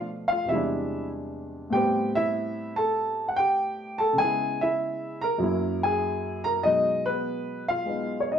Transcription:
Already playing: B2 F3 A3
0.28 F5
0.32 F4
0.45 E2 C3 E5
0.50 G3 G#3 E4
0.56 D4
1.70 A2 G3 B3 G5
1.74 C4 G4
2.15 E4 E5
2.76 A4 A5
3.28 F#5
3.36 G4 G5
3.98 A4 A5
4.13 C#3
4.17 G#3 B3 G#4 G#5
4.24 E4
4.61 E4 E5
5.21 A#4 A#5
5.38 F#2 F#3 A#3
5.43 E4
5.83 G#4 G#5
6.44 A#4 A#5
6.63 B2 F#3 G#3 D#4 D#5
7.06 B3 B4
7.68 F4 F5
7.86 G#3 B3 D#4
8.20 C#5
8.32 D#4 D#5

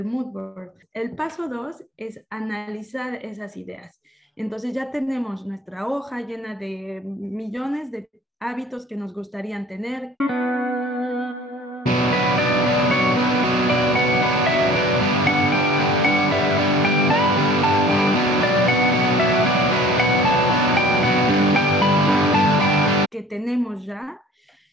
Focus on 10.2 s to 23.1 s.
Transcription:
10.29 B3
11.86 B2 F#3 B3 D4
12.12 B2 F#3 B3 D4 B4
12.38 B2 F#3 B3 D4 D5
12.65 B2 F#3 B3 D4
12.91 B2 F#3 B3 D4 C#5
13.17 B2 F#3 B3 D4 B4
13.44 B2 F#3 B3 D4
13.70 B2 F#3 B3 D4 D5
13.95 B2 F#3 B3 D4 F#5
14.22 B2 F#3 B3 D4
14.47 B2 F#3 B3 D4 E5
14.73 B2 F#3 B3 D4 D5
15.01 G2 D3 G3 B3 D4
15.27 G2 D3 G3 B3 D4 F#5
15.52 G2 D3 G3 B3 D4 G5
15.79 G2 D3 G3 B3 D4
16.04 G2 D3 G3 B3 D4 F#5
16.31 G2 D3 G3 B3 D4 E5
16.58 G2 D3 G3 B3 D4
16.84 G2 D3 G3 B3 D4 G5
17.10 G2 D3 G3 B3 D4 B5
17.36 G2 D3 G3 B3 D4
17.62 G2 D3 G3 B3 D4 A5
17.88 G2 D3 G3 B3 D4 G5
18.15 B2 F#3 B3 D4
18.41 B2 F#3 B3 D4 D5
18.67 B2 F#3 B3 D4 F#5
18.93 B2 F#3 B3 D4
19.19 B2 F#3 B3 D4 E5
19.45 B2 F#3 B3 D4 D5
19.71 B2 F#3 B3 D4
19.98 B2 F#3 B3 D4 F#5
20.24 B2 F#3 B3 D4 A5
20.50 B2 F#3 B3 D4
20.76 B2 F#3 B3 D4 G5
21.03 B2 F#3 B3 D4 F#5
21.29 G2 D3 G3 B3 D4
21.55 G2 D3 G3 B3 D4 G5
21.81 G2 D3 G3 B3 D4 B5
22.07 G2 D3 G3 B3 D4
22.34 G2 D3 G3 B3 D4 A5
22.59 G2 D3 G3 B3 D4 G5
22.86 G2 D3 G3 B3 D4

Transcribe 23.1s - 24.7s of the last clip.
que tenemos ya,